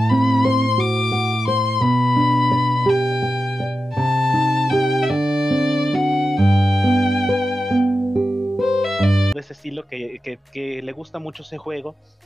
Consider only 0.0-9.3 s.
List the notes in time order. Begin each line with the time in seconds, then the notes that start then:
Already playing: A2 A5
0.10 C4 B5
0.45 C5 C6
0.78 F#4 D6
1.12 F#5
1.48 C5 C6
1.81 B2 B5
2.16 D4
2.51 D5
2.86 G4 G5
3.23 G5
3.60 D5
3.95 C3 A5
4.33 D#4
4.70 D#4 G4 G5
5.03 E5
5.10 D3 D5
5.50 C4
5.93 C4 F#4 F#5
6.38 G2 G5
6.84 B3
7.29 B4
7.71 B3
8.15 G4
8.59 B4 C5
8.84 E5
8.99 G2
9.03 D5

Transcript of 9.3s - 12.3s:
De ese estilo que, que- que le gusta mucho ese juego